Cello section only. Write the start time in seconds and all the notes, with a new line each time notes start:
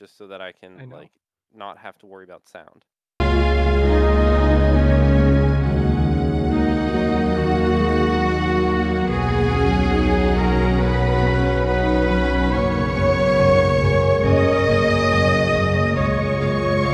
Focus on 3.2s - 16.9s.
Already playing: F4
3.89 D#4
4.77 C#4
6.50 D#4
7.37 F#4
9.10 G#4
10.39 A#4
10.80 B4
11.66 B4
12.52 C#5
14.26 D#5
15.97 C#5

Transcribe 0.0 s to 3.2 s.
just so that I I can know. like not have to worry about sound.